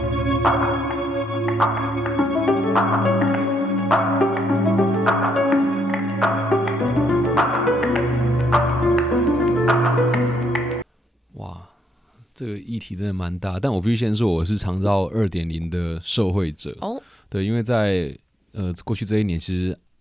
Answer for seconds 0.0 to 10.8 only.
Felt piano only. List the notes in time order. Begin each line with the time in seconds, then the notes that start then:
2.19 C#4
2.35 E4
2.48 G4
2.64 A4
3.05 C#5
3.21 C#4
3.92 E5
4.21 G4
4.50 C#4
4.66 E4
4.78 G4
4.94 A4
5.36 C#5
5.52 C#4
6.23 E5
6.51 G4
6.80 B3
6.96 D4
7.09 F4
7.25 A4
7.67 B4
7.83 B3
8.53 D5
8.82 F4
9.11 B3
9.27 D4
9.40 F4
9.56 A4
9.98 B4
10.14 B3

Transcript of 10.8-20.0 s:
哇，这个议题真的蛮大，但我必须先说我是长照二点零的受惠者哦。对，因为在呃过去这一年，其实